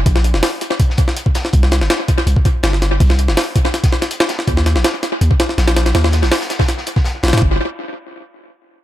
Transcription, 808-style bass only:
\new Staff \with { instrumentName = "808-style bass" } { \clef bass \time 4/4 \key ees \major \tempo 4 = 163 bes,,8. f,,16 r2. | c,8. g,,16 r4 c,16 r8. g,,4 | c,8. g,,16 r2. | ees,8. bes,,16 r4 ees,16 r8. bes,,4 |
ees,8. bes,,16 r2 r8 bes,,16 aes,16 | g,,8 r2. r8 | }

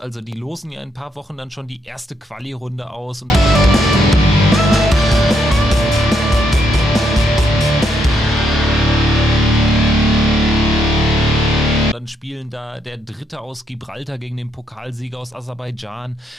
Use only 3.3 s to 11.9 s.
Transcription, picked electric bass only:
\new Staff \with { instrumentName = "Picked electric bass" } { \clef bass \time 4/4 \key g \lydian \tempo 4 = 138 g,,8 g,,8 e,,4 g,,8 g,,8 g,,8 g,,8 | d,,8 d,,8 d,8 d,,8 b,,8 d,,8 d,,4 | d,,8 d,,8 d,,8 d,,8 d,,8 d,8 d,,8 d,,8~ | d,,1~ |
d,,1 | }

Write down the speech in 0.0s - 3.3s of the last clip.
Also die losen ja in ein paar Wochen dann schon die erste Quali-Runde aus und